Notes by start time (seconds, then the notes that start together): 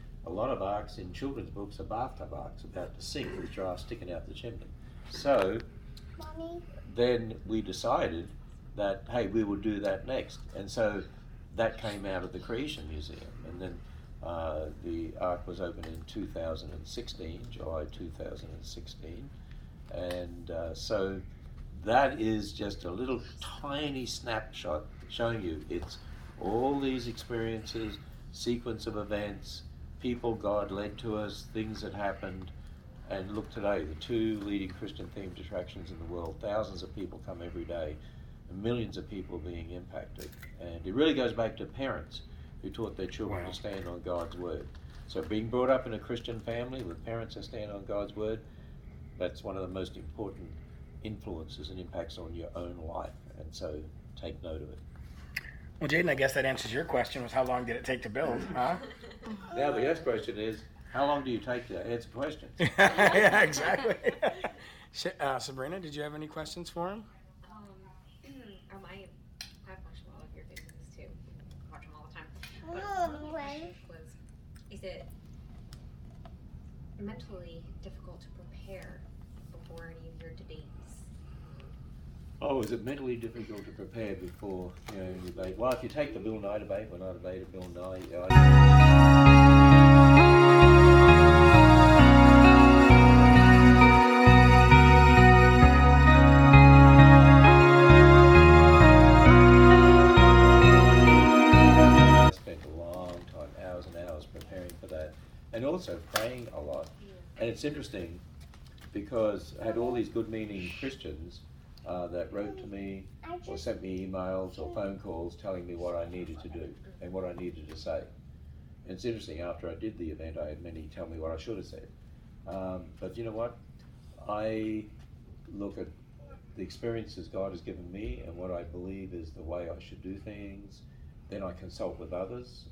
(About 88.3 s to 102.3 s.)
Already playing: F#4 A#4 A#5 D#6
88.35 C#2 C#3 C#5 F5
88.80 D#4
88.84 C#4
89.26 C#2 G#4
89.71 C#2 D#4
90.17 F4 G#4
90.62 C#2 D#4
91.08 D#2 G#4
91.53 A#1 D#4
91.99 B1 B3 C#4 F#5 D#6
92.44 F#4
92.90 B1 B3 A#4
93.36 B1 F#4
93.81 A#4
94.26 B1 F#4
94.71 C#2 A#4
95.17 B1 F#4
95.62 C#2 C#3 C#5 F5 D#6
96.07 C#4 D#4
96.53 C#2 G#4
96.99 C#2 D#4
97.44 F4 G#4
97.90 C#2 D#4
98.35 D#2 G#4
98.80 A#1 D#4
99.26 B1 B3 D#5
99.30 F4
99.71 F#4
100.17 B1 F4 A#4
100.62 B1 F#4
101.07 D#4 A#4
101.53 B1 F#4
101.98 C#2 A#4